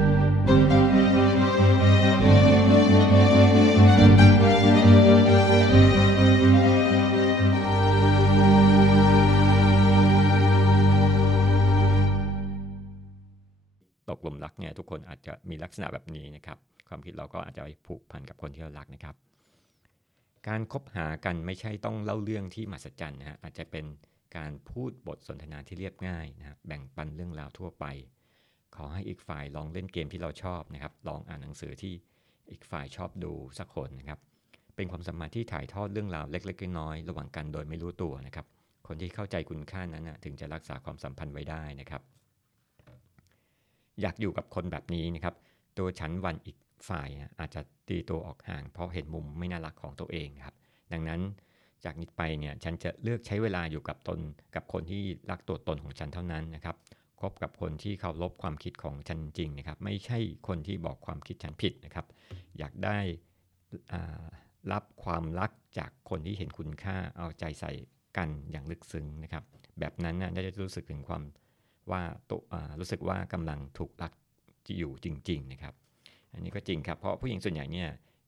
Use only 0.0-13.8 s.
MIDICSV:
0, 0, Header, 1, 7, 480
1, 0, Start_track
1, 0, Key_signature, -2, "minor"
1, 0, Tempo, 449438
1, 498, Time_signature, 4, 2, 24, 8
1, 1445, Tempo, 434468
1, 5765, Tempo, 452489
1, 6725, Tempo, 491803
1, 14180, End_track
2, 0, Start_track
2, 0, Title_t, "Oboe"
2, 0, Program_c, 0, 68
2, 0, Note_on_c, 0, 79, 58
2, 217, Note_off_c, 0, 79, 0
2, 14180, End_track
3, 0, Start_track
3, 0, Title_t, "Violin section"
3, 0, Program_c, 1, 48
3, 0, Note_on_c, 1, 70, 42
3, 283, Note_off_c, 1, 70, 0
3, 507, Note_on_c, 1, 72, 62
3, 592, Note_off_c, 1, 72, 0
3, 740, Note_on_c, 1, 77, 56
3, 825, Note_off_c, 1, 77, 0
3, 983, Note_on_c, 1, 75, 41
3, 1325, Note_off_c, 1, 75, 0
3, 1343, Note_on_c, 1, 74, 45
3, 1451, Note_off_c, 1, 74, 0
3, 1466, Note_on_c, 1, 72, 54
3, 1932, Note_off_c, 1, 72, 0
3, 1944, Note_on_c, 1, 75, 52
3, 2293, Note_off_c, 1, 75, 0
3, 2309, Note_on_c, 1, 72, 48
3, 2418, Note_on_c, 1, 74, 60
3, 2421, Note_off_c, 1, 72, 0
3, 2883, Note_off_c, 1, 74, 0
3, 2908, Note_on_c, 1, 74, 57
3, 3250, Note_off_c, 1, 74, 0
3, 3255, Note_on_c, 1, 75, 48
3, 3302, Note_off_c, 1, 75, 0
3, 3378, Note_on_c, 1, 74, 62
3, 3846, Note_off_c, 1, 74, 0
3, 3861, Note_on_c, 1, 74, 60
3, 4205, Note_off_c, 1, 74, 0
3, 4226, Note_on_c, 1, 78, 56
3, 4331, Note_on_c, 1, 74, 69
3, 4333, Note_off_c, 1, 78, 0
3, 4419, Note_off_c, 1, 74, 0
3, 4579, Note_on_c, 1, 79, 72
3, 4668, Note_off_c, 1, 79, 0
3, 4820, Note_on_c, 1, 77, 69
3, 5165, Note_off_c, 1, 77, 0
3, 5191, Note_on_c, 1, 75, 59
3, 5295, Note_off_c, 1, 75, 0
3, 5300, Note_on_c, 1, 74, 57
3, 5764, Note_off_c, 1, 74, 0
3, 5784, Note_on_c, 1, 79, 65
3, 6129, Note_off_c, 1, 79, 0
3, 6136, Note_on_c, 1, 74, 49
3, 6238, Note_on_c, 1, 75, 63
3, 6248, Note_off_c, 1, 74, 0
3, 6709, Note_off_c, 1, 75, 0
3, 6722, Note_on_c, 1, 75, 47
3, 7061, Note_off_c, 1, 75, 0
3, 7079, Note_on_c, 1, 77, 46
3, 7189, Note_off_c, 1, 77, 0
3, 7189, Note_on_c, 1, 75, 48
3, 7665, Note_off_c, 1, 75, 0
3, 7677, Note_on_c, 1, 75, 38
3, 8041, Note_off_c, 1, 75, 0
3, 8060, Note_on_c, 1, 79, 32
3, 8164, Note_off_c, 1, 79, 0
3, 8176, Note_on_c, 1, 79, 43
3, 12393, Note_off_c, 1, 79, 0
3, 14180, End_track
4, 0, Start_track
4, 0, Title_t, "Violin section"
4, 0, Program_c, 2, 48
4, 0, Note_on_c, 2, 67, 36
4, 246, Note_off_c, 2, 67, 0
4, 507, Note_on_c, 2, 60, 37
4, 508, Note_on_c, 2, 67, 40
4, 736, Note_off_c, 2, 60, 0
4, 737, Note_off_c, 2, 67, 0
4, 755, Note_on_c, 2, 60, 32
4, 758, Note_on_c, 2, 67, 38
4, 978, Note_off_c, 2, 60, 0
4, 980, Note_off_c, 2, 67, 0
4, 992, Note_on_c, 2, 67, 37
4, 994, Note_on_c, 2, 60, 35
4, 1206, Note_off_c, 2, 60, 0
4, 1208, Note_off_c, 2, 67, 0
4, 1219, Note_on_c, 2, 60, 40
4, 1221, Note_on_c, 2, 67, 38
4, 1440, Note_off_c, 2, 60, 0
4, 1441, Note_off_c, 2, 67, 0
4, 1453, Note_on_c, 2, 60, 36
4, 1455, Note_on_c, 2, 67, 35
4, 1684, Note_off_c, 2, 60, 0
4, 1686, Note_off_c, 2, 67, 0
4, 1697, Note_on_c, 2, 60, 35
4, 1699, Note_on_c, 2, 67, 37
4, 1923, Note_off_c, 2, 60, 0
4, 1923, Note_off_c, 2, 67, 0
4, 1936, Note_on_c, 2, 60, 36
4, 1936, Note_on_c, 2, 67, 36
4, 2167, Note_off_c, 2, 60, 0
4, 2171, Note_off_c, 2, 67, 0
4, 2180, Note_on_c, 2, 60, 35
4, 2185, Note_on_c, 2, 67, 36
4, 2412, Note_off_c, 2, 60, 0
4, 2415, Note_off_c, 2, 67, 0
4, 2417, Note_on_c, 2, 62, 41
4, 2417, Note_on_c, 2, 66, 42
4, 2640, Note_off_c, 2, 62, 0
4, 2644, Note_off_c, 2, 66, 0
4, 2653, Note_on_c, 2, 62, 38
4, 2658, Note_on_c, 2, 66, 37
4, 2886, Note_off_c, 2, 62, 0
4, 2889, Note_off_c, 2, 66, 0
4, 2904, Note_on_c, 2, 62, 43
4, 2904, Note_on_c, 2, 66, 37
4, 3131, Note_off_c, 2, 62, 0
4, 3131, Note_off_c, 2, 66, 0
4, 3154, Note_on_c, 2, 62, 43
4, 3156, Note_on_c, 2, 66, 44
4, 3363, Note_off_c, 2, 62, 0
4, 3365, Note_off_c, 2, 66, 0
4, 3376, Note_on_c, 2, 62, 41
4, 3378, Note_on_c, 2, 66, 43
4, 3609, Note_off_c, 2, 62, 0
4, 3610, Note_off_c, 2, 66, 0
4, 3632, Note_on_c, 2, 62, 43
4, 3632, Note_on_c, 2, 66, 40
4, 3843, Note_off_c, 2, 66, 0
4, 3846, Note_off_c, 2, 62, 0
4, 3856, Note_on_c, 2, 66, 39
4, 3859, Note_on_c, 2, 62, 41
4, 4078, Note_off_c, 2, 62, 0
4, 4087, Note_off_c, 2, 66, 0
4, 4092, Note_on_c, 2, 62, 44
4, 4104, Note_on_c, 2, 66, 45
4, 4311, Note_off_c, 2, 62, 0
4, 4321, Note_on_c, 2, 67, 44
4, 4325, Note_on_c, 2, 62, 45
4, 4329, Note_off_c, 2, 66, 0
4, 4552, Note_off_c, 2, 62, 0
4, 4557, Note_off_c, 2, 67, 0
4, 4565, Note_on_c, 2, 62, 41
4, 4572, Note_on_c, 2, 67, 41
4, 4800, Note_off_c, 2, 62, 0
4, 4803, Note_off_c, 2, 67, 0
4, 4814, Note_on_c, 2, 62, 45
4, 4814, Note_on_c, 2, 67, 44
4, 5042, Note_off_c, 2, 62, 0
4, 5042, Note_off_c, 2, 67, 0
4, 5055, Note_on_c, 2, 62, 46
4, 5055, Note_on_c, 2, 67, 47
4, 5271, Note_off_c, 2, 67, 0
4, 5277, Note_off_c, 2, 62, 0
4, 5285, Note_on_c, 2, 67, 43
4, 5291, Note_on_c, 2, 62, 42
4, 5520, Note_off_c, 2, 67, 0
4, 5523, Note_off_c, 2, 62, 0
4, 5538, Note_on_c, 2, 62, 41
4, 5538, Note_on_c, 2, 67, 39
4, 5759, Note_off_c, 2, 62, 0
4, 5759, Note_off_c, 2, 67, 0
4, 5772, Note_on_c, 2, 62, 41
4, 5772, Note_on_c, 2, 67, 34
4, 5985, Note_off_c, 2, 62, 0
4, 5993, Note_off_c, 2, 67, 0
4, 5998, Note_on_c, 2, 62, 39
4, 6006, Note_on_c, 2, 67, 35
4, 6229, Note_off_c, 2, 67, 0
4, 6234, Note_off_c, 2, 62, 0
4, 6242, Note_on_c, 2, 67, 41
4, 6248, Note_on_c, 2, 60, 38
4, 6473, Note_off_c, 2, 67, 0
4, 6475, Note_off_c, 2, 60, 0
4, 6486, Note_on_c, 2, 67, 31
4, 6488, Note_on_c, 2, 60, 35
4, 6719, Note_off_c, 2, 67, 0
4, 6721, Note_off_c, 2, 60, 0
4, 6731, Note_on_c, 2, 67, 33
4, 6733, Note_on_c, 2, 60, 35
4, 6950, Note_off_c, 2, 60, 0
4, 6952, Note_off_c, 2, 67, 0
4, 6962, Note_on_c, 2, 60, 34
4, 6963, Note_on_c, 2, 67, 35
4, 7174, Note_off_c, 2, 60, 0
4, 7174, Note_off_c, 2, 67, 0
4, 7185, Note_on_c, 2, 67, 30
4, 7186, Note_on_c, 2, 60, 31
4, 7419, Note_off_c, 2, 60, 0
4, 7419, Note_off_c, 2, 67, 0
4, 7429, Note_on_c, 2, 60, 28
4, 7429, Note_on_c, 2, 67, 28
4, 7660, Note_off_c, 2, 67, 0
4, 7661, Note_off_c, 2, 60, 0
4, 7672, Note_on_c, 2, 67, 27
4, 7673, Note_on_c, 2, 60, 26
4, 7897, Note_off_c, 2, 60, 0
4, 7903, Note_off_c, 2, 67, 0
4, 7909, Note_on_c, 2, 60, 25
4, 7915, Note_on_c, 2, 67, 25
4, 8149, Note_off_c, 2, 67, 0
4, 8157, Note_off_c, 2, 60, 0
4, 8158, Note_on_c, 2, 70, 32
4, 8161, Note_on_c, 2, 67, 30
4, 12375, Note_off_c, 2, 70, 0
4, 12378, Note_off_c, 2, 67, 0
4, 14180, End_track
5, 0, Start_track
5, 0, Title_t, "Viola section"
5, 0, Program_c, 3, 48
5, 0, Note_on_c, 3, 62, 36
5, 244, Note_off_c, 3, 62, 0
5, 501, Note_on_c, 3, 60, 38
5, 502, Note_on_c, 3, 55, 36
5, 720, Note_off_c, 3, 55, 0
5, 723, Note_off_c, 3, 60, 0
5, 733, Note_on_c, 3, 55, 35
5, 736, Note_on_c, 3, 60, 35
5, 964, Note_off_c, 3, 55, 0
5, 968, Note_off_c, 3, 60, 0
5, 977, Note_on_c, 3, 55, 36
5, 979, Note_on_c, 3, 60, 34
5, 1186, Note_off_c, 3, 60, 0
5, 1191, Note_off_c, 3, 55, 0
5, 1199, Note_on_c, 3, 60, 33
5, 1204, Note_on_c, 3, 55, 35
5, 1426, Note_off_c, 3, 55, 0
5, 1427, Note_off_c, 3, 60, 0
5, 1439, Note_on_c, 3, 55, 34
5, 1440, Note_on_c, 3, 60, 35
5, 1670, Note_off_c, 3, 55, 0
5, 1672, Note_off_c, 3, 60, 0
5, 1683, Note_on_c, 3, 55, 37
5, 1685, Note_on_c, 3, 60, 37
5, 1910, Note_off_c, 3, 60, 0
5, 1914, Note_off_c, 3, 55, 0
5, 1923, Note_on_c, 3, 60, 36
5, 1927, Note_on_c, 3, 55, 36
5, 2152, Note_off_c, 3, 60, 0
5, 2154, Note_off_c, 3, 55, 0
5, 2165, Note_on_c, 3, 60, 39
5, 2167, Note_on_c, 3, 55, 36
5, 2395, Note_off_c, 3, 60, 0
5, 2405, Note_off_c, 3, 55, 0
5, 2408, Note_on_c, 3, 60, 39
5, 2410, Note_on_c, 3, 57, 41
5, 2637, Note_off_c, 3, 60, 0
5, 2641, Note_off_c, 3, 57, 0
5, 2651, Note_on_c, 3, 60, 40
5, 2654, Note_on_c, 3, 57, 39
5, 2885, Note_off_c, 3, 60, 0
5, 2887, Note_off_c, 3, 57, 0
5, 2902, Note_on_c, 3, 57, 36
5, 2902, Note_on_c, 3, 60, 36
5, 3122, Note_off_c, 3, 60, 0
5, 3124, Note_off_c, 3, 57, 0
5, 3135, Note_on_c, 3, 60, 38
5, 3138, Note_on_c, 3, 57, 39
5, 3364, Note_off_c, 3, 57, 0
5, 3368, Note_off_c, 3, 60, 0
5, 3378, Note_on_c, 3, 57, 41
5, 3381, Note_on_c, 3, 60, 45
5, 3596, Note_off_c, 3, 57, 0
5, 3600, Note_off_c, 3, 60, 0
5, 3610, Note_on_c, 3, 57, 40
5, 3614, Note_on_c, 3, 60, 43
5, 3836, Note_off_c, 3, 57, 0
5, 3837, Note_off_c, 3, 60, 0
5, 3850, Note_on_c, 3, 57, 41
5, 3850, Note_on_c, 3, 60, 41
5, 4072, Note_off_c, 3, 57, 0
5, 4073, Note_off_c, 3, 60, 0
5, 4085, Note_on_c, 3, 57, 40
5, 4087, Note_on_c, 3, 60, 40
5, 4317, Note_on_c, 3, 55, 45
5, 4320, Note_off_c, 3, 57, 0
5, 4321, Note_off_c, 3, 60, 0
5, 4323, Note_on_c, 3, 58, 49
5, 4542, Note_off_c, 3, 58, 0
5, 4546, Note_off_c, 3, 55, 0
5, 4555, Note_on_c, 3, 58, 42
5, 4559, Note_on_c, 3, 55, 41
5, 4790, Note_off_c, 3, 58, 0
5, 4792, Note_off_c, 3, 55, 0
5, 4803, Note_on_c, 3, 58, 41
5, 4805, Note_on_c, 3, 55, 36
5, 5033, Note_off_c, 3, 58, 0
5, 5035, Note_off_c, 3, 55, 0
5, 5046, Note_on_c, 3, 58, 41
5, 5049, Note_on_c, 3, 55, 40
5, 5268, Note_off_c, 3, 55, 0
5, 5268, Note_off_c, 3, 58, 0
5, 5281, Note_on_c, 3, 55, 41
5, 5282, Note_on_c, 3, 58, 41
5, 5512, Note_off_c, 3, 58, 0
5, 5513, Note_off_c, 3, 55, 0
5, 5526, Note_on_c, 3, 58, 44
5, 5527, Note_on_c, 3, 55, 44
5, 5756, Note_off_c, 3, 55, 0
5, 5757, Note_off_c, 3, 58, 0
5, 5769, Note_on_c, 3, 55, 38
5, 5770, Note_on_c, 3, 58, 39
5, 5990, Note_off_c, 3, 55, 0
5, 5990, Note_off_c, 3, 58, 0
5, 6002, Note_on_c, 3, 58, 35
5, 6003, Note_on_c, 3, 55, 35
5, 6236, Note_off_c, 3, 55, 0
5, 6236, Note_off_c, 3, 58, 0
5, 6249, Note_on_c, 3, 55, 37
5, 6250, Note_on_c, 3, 60, 42
5, 6473, Note_off_c, 3, 55, 0
5, 6479, Note_off_c, 3, 60, 0
5, 6485, Note_on_c, 3, 55, 37
5, 6491, Note_on_c, 3, 60, 36
5, 6723, Note_off_c, 3, 55, 0
5, 6723, Note_off_c, 3, 60, 0
5, 6734, Note_on_c, 3, 55, 33
5, 6735, Note_on_c, 3, 60, 36
5, 6942, Note_off_c, 3, 60, 0
5, 6943, Note_off_c, 3, 55, 0
5, 6954, Note_on_c, 3, 60, 31
5, 6955, Note_on_c, 3, 55, 31
5, 7179, Note_off_c, 3, 55, 0
5, 7179, Note_off_c, 3, 60, 0
5, 7190, Note_on_c, 3, 60, 31
5, 7191, Note_on_c, 3, 55, 29
5, 7409, Note_off_c, 3, 55, 0
5, 7410, Note_off_c, 3, 60, 0
5, 7421, Note_on_c, 3, 55, 31
5, 7422, Note_on_c, 3, 60, 28
5, 7645, Note_off_c, 3, 60, 0
5, 7650, Note_off_c, 3, 55, 0
5, 7657, Note_on_c, 3, 60, 28
5, 7661, Note_on_c, 3, 55, 24
5, 7893, Note_off_c, 3, 60, 0
5, 7898, Note_off_c, 3, 55, 0
5, 7905, Note_on_c, 3, 60, 22
5, 7910, Note_on_c, 3, 55, 24
5, 8145, Note_off_c, 3, 55, 0
5, 8154, Note_on_c, 3, 62, 31
5, 8155, Note_off_c, 3, 60, 0
5, 8156, Note_on_c, 3, 55, 31
5, 12372, Note_off_c, 3, 62, 0
5, 12374, Note_off_c, 3, 55, 0
5, 14180, End_track
6, 0, Start_track
6, 0, Title_t, "Cello section"
6, 0, Program_c, 4, 48
6, 0, Note_on_c, 4, 43, 31
6, 244, Note_off_c, 4, 43, 0
6, 505, Note_on_c, 4, 43, 39
6, 590, Note_off_c, 4, 43, 0
6, 749, Note_on_c, 4, 43, 33
6, 834, Note_off_c, 4, 43, 0
6, 989, Note_on_c, 4, 43, 43
6, 1074, Note_off_c, 4, 43, 0
6, 1224, Note_on_c, 4, 43, 42
6, 1310, Note_off_c, 4, 43, 0
6, 1460, Note_on_c, 4, 43, 45
6, 1548, Note_off_c, 4, 43, 0
6, 1705, Note_on_c, 4, 43, 41
6, 1794, Note_off_c, 4, 43, 0
6, 1938, Note_on_c, 4, 43, 40
6, 2027, Note_off_c, 4, 43, 0
6, 2183, Note_on_c, 4, 43, 45
6, 2271, Note_off_c, 4, 43, 0
6, 2426, Note_on_c, 4, 43, 43
6, 2515, Note_off_c, 4, 43, 0
6, 2656, Note_on_c, 4, 43, 38
6, 2745, Note_off_c, 4, 43, 0
6, 2897, Note_on_c, 4, 43, 45
6, 2986, Note_off_c, 4, 43, 0
6, 3135, Note_on_c, 4, 43, 47
6, 3223, Note_off_c, 4, 43, 0
6, 3375, Note_on_c, 4, 43, 46
6, 3464, Note_off_c, 4, 43, 0
6, 3621, Note_on_c, 4, 43, 42
6, 3709, Note_off_c, 4, 43, 0
6, 3861, Note_on_c, 4, 43, 46
6, 3949, Note_off_c, 4, 43, 0
6, 4100, Note_on_c, 4, 43, 45
6, 4189, Note_off_c, 4, 43, 0
6, 4339, Note_on_c, 4, 43, 48
6, 4427, Note_off_c, 4, 43, 0
6, 4570, Note_on_c, 4, 43, 45
6, 4659, Note_off_c, 4, 43, 0
6, 4815, Note_on_c, 4, 43, 56
6, 4904, Note_off_c, 4, 43, 0
6, 5060, Note_on_c, 4, 43, 46
6, 5148, Note_off_c, 4, 43, 0
6, 5299, Note_on_c, 4, 43, 50
6, 5387, Note_off_c, 4, 43, 0
6, 5538, Note_on_c, 4, 43, 48
6, 5627, Note_off_c, 4, 43, 0
6, 5777, Note_on_c, 4, 43, 48
6, 5862, Note_off_c, 4, 43, 0
6, 6008, Note_on_c, 4, 43, 41
6, 6093, Note_off_c, 4, 43, 0
6, 6251, Note_on_c, 4, 43, 42
6, 6336, Note_off_c, 4, 43, 0
6, 6485, Note_on_c, 4, 43, 34
6, 6570, Note_off_c, 4, 43, 0
6, 6734, Note_on_c, 4, 43, 43
6, 6812, Note_off_c, 4, 43, 0
6, 6966, Note_on_c, 4, 43, 39
6, 7044, Note_off_c, 4, 43, 0
6, 7201, Note_on_c, 4, 43, 36
6, 7279, Note_off_c, 4, 43, 0
6, 7435, Note_on_c, 4, 43, 32
6, 7513, Note_off_c, 4, 43, 0
6, 7676, Note_on_c, 4, 43, 30
6, 7754, Note_off_c, 4, 43, 0
6, 7921, Note_on_c, 4, 43, 27
6, 7999, Note_off_c, 4, 43, 0
6, 8173, Note_on_c, 4, 43, 31
6, 12391, Note_off_c, 4, 43, 0
6, 14180, End_track
7, 0, Start_track
7, 0, Title_t, "Double bass section"
7, 0, Program_c, 5, 48
7, 0, Note_on_c, 5, 31, 39
7, 244, Note_off_c, 5, 31, 0
7, 501, Note_on_c, 5, 31, 44
7, 721, Note_off_c, 5, 31, 0
7, 2423, Note_on_c, 5, 31, 46
7, 2641, Note_off_c, 5, 31, 0
7, 4327, Note_on_c, 5, 31, 55
7, 4549, Note_off_c, 5, 31, 0
7, 6243, Note_on_c, 5, 31, 43
7, 6466, Note_off_c, 5, 31, 0
7, 8165, Note_on_c, 5, 31, 33
7, 12383, Note_off_c, 5, 31, 0
7, 14180, End_track
0, 0, End_of_file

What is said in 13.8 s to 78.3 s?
ตกหลุมรักเนี่ยทุกคนอาจจะมีลักษณะแบบนี้นะครับ ความคิดเราก็อาจจะผูกพันกับคนที่เรารักนะครับการคบหากันไม่ใช่ต้องเล่าเรื่องที่มหัศจรรย์นะฮะอาจจะเป็นการพูดบทสนทนาที่เรียบง่ายนะแบ่งปันเรื่องราวทั่วไปขอให้อีกฝ่ายลองเล่นเกมที่เราชอบนะครับลองอ่านหนังสือที่อีกฝ่ายชอบดูสักคนนะครับเป็นความสมพันธ์ที่ถ่ายทอดเรื่องราวเล็กๆน้อยๆระหว่างกันโดยไม่รู้ตัวนะครับคนที่เข้าใจคุณค่านั้นนะถึงจะรักษาความสัมพันธ์ไว้ได้นะครับอยากอยู่กับคนแบบนี้นะครับตัวฉันวันอีกฝ่ายอาจจะตีตัวออกห่าง เพราะเห็นมุมไม่น่ารักของตัวเองครับดังนั้นจากนี้ไปเนี่ยฉันจะเลือกใช้เวลาอยู่กับตนกับคนที่รักตัวตนของฉันเท่านั้นนะครับคบกับคนที่เคารพความคิดของฉันจริงนะครับ ไม่ใช่คนที่บอกความคิดฉันผิดนะครับอยากได้รับความรักจากคนที่เห็นคุณค่าเอาใจใส่กันอย่างลึกซึ้งนะครับแบบนั้นน่าจะรู้สึกถึงความว่าตัวรู้สึกว่ากำลังถูกรักอยู่จริง ๆ นะครับอันนี้ก็จริงครับ เพราะผู้หญิงส่วนใหญ่เนี่ย